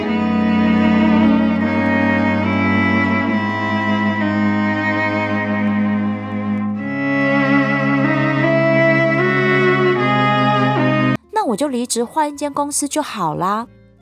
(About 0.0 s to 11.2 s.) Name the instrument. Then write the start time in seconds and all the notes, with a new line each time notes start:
cello
0.07 F#2 A3 B3 D#4
1.23 C#4
1.63 G2 A#3 C#4 D#4
2.44 A#3 C#4 E4
3.31 G#2 G#3 C4 E4
4.20 G#3 C4 D#4
6.79 C#3 G#3 C#4 E5
8.04 D#4
8.41 G#3 E4 E5
9.20 F#4
9.98 C3 G#3 G#4 D#5
10.78 G#3 D#4 D#5